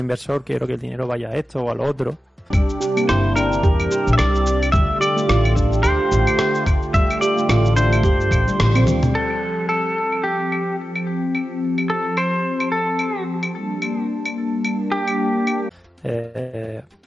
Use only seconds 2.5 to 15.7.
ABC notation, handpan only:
X:1
M:4/4
L:1/16
Q:"Swing 16ths" 1/4=109
K:F
V:1 name="Handpan"
G, z G B, E2 D2 G2 G4 z2 | G, z G A, F2 D2 G2 G4 z2 | G, z G A, F2 D2 G z2 G, z C G, z | z16 |
z16 | z16 |]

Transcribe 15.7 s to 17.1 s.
eh,